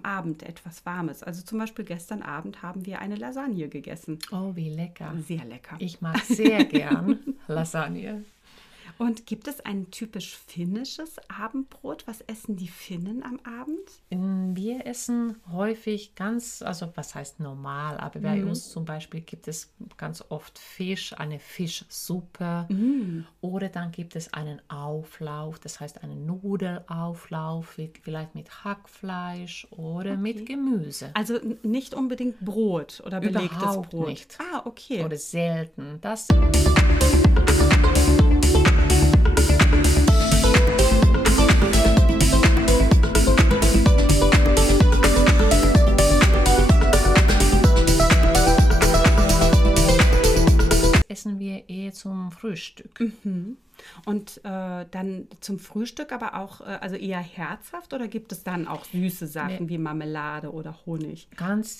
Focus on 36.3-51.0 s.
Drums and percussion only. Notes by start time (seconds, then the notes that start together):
36.54 open hi-hat
36.77 kick, clap
37.01 open hi-hat
37.24 kick
37.36 cross-stick
37.48 cross-stick, clap, open hi-hat
37.72 kick, clap
37.84 cross-stick
37.95 open hi-hat
38.19 kick
38.43 open hi-hat
38.66 kick, clap
38.90 open hi-hat
39.13 kick
39.25 cross-stick
39.37 cross-stick, open hi-hat
39.61 kick, clap
39.73 cross-stick
39.84 open hi-hat
40.07 kick, closed hi-hat, crash
40.20 snare
40.31 closed hi-hat, open hi-hat, low conga
40.55 kick, snare, clap, closed hi-hat
40.67 high bongo
40.78 closed hi-hat, open hi-hat
41.02 kick, closed hi-hat
41.14 cross-stick
41.26 cross-stick, clap, closed hi-hat, open hi-hat, high conga
41.37 closed hi-hat
41.50 kick, snare, clap, open hi-hat
41.62 cross-stick, high conga
41.73 closed hi-hat, open hi-hat
41.85 snare, high bongo
41.97 kick, closed hi-hat
42.09 closed hi-hat, high conga
42.21 closed hi-hat, open hi-hat, low conga
42.44 kick, snare, clap, closed hi-hat
42.57 high bongo
42.68 closed hi-hat, open hi-hat
42.91 kick, closed hi-hat
43.03 cross-stick, snare
43.15 cross-stick, closed hi-hat, open hi-hat
43.38 kick, snare, clap, closed hi-hat
43.50 cross-stick, closed hi-hat, high bongo, high conga
43.62 closed hi-hat, open hi-hat, high bongo
43.74 high conga
43.86 kick, closed hi-hat
43.98 snare
44.09 closed hi-hat, open hi-hat, low conga
44.33 kick, snare, clap, closed hi-hat
44.46 high bongo
44.57 closed hi-hat, open hi-hat
44.69 snare
44.80 kick, closed hi-hat
44.92 cross-stick, closed hi-hat
45.04 cross-stick, snare, clap, open hi-hat, high conga
45.16 closed hi-hat
45.28 kick, snare, clap, open hi-hat
45.39 cross-stick, high conga
45.51 closed hi-hat, open hi-hat
45.63 high bongo
45.75 kick, closed hi-hat
45.87 closed hi-hat, high conga
45.98 closed hi-hat, open hi-hat, low conga
46.22 kick, snare, clap, closed hi-hat
46.33 high bongo
46.46 closed hi-hat, open hi-hat
46.69 kick, closed hi-hat
46.81 cross-stick, snare
46.93 cross-stick, closed hi-hat, open hi-hat
47.17 kick, snare, clap, closed hi-hat
47.28 cross-stick, snare, closed hi-hat, high bongo, high conga
47.40 closed hi-hat, open hi-hat, high bongo
47.53 high conga
47.64 kick, closed hi-hat, tambourine
47.76 snare
47.87 closed hi-hat, open hi-hat, tambourine, low conga
48.00 tambourine
48.11 kick, snare, clap, closed hi-hat, tambourine
48.23 high bongo
48.35 closed hi-hat, open hi-hat, tambourine
48.47 tambourine
48.58 kick, closed hi-hat, tambourine
48.70 cross-stick, tambourine
48.81 cross-stick, clap, closed hi-hat, open hi-hat, tambourine, high conga
48.94 closed hi-hat, tambourine
49.05 kick, snare, clap, open hi-hat, tambourine
49.18 cross-stick, tambourine, high conga
49.29 closed hi-hat, open hi-hat, tambourine
49.41 snare, tambourine, high bongo
49.53 kick, closed hi-hat, tambourine
49.64 closed hi-hat, high conga
49.76 closed hi-hat, open hi-hat, tambourine, low conga
49.89 tambourine
50.00 kick, snare, clap, closed hi-hat, tambourine
50.13 tambourine, high bongo
50.24 closed hi-hat, open hi-hat, tambourine
50.36 tambourine
50.47 kick, closed hi-hat, tambourine
50.59 cross-stick, snare, tambourine
50.71 cross-stick, closed hi-hat, open hi-hat, tambourine
50.84 tambourine
50.94 kick, snare, clap, closed hi-hat, tambourine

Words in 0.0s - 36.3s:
Abend etwas Warmes. Also zum Beispiel gestern Abend haben wir eine Lasagne gegessen. Oh, wie lecker. Sehr lecker. Ich mag sehr gern Lasagne. Und gibt es ein typisch finnisches Abendbrot? Was essen die Finnen am Abend? Mm, Wir essen häufig ganz, also was heißt normal, aber bei uns zum Beispiel gibt es ganz oft Fisch, eine Fischsuppe oder dann gibt es einen Auflauf, das heißt einen Nudelauflauf, vielleicht mit Hackfleisch oder mit Gemüse. Also nicht unbedingt Brot oder belegtes Überhaupt Brot. nicht. Ah, okay. Oder selten. Das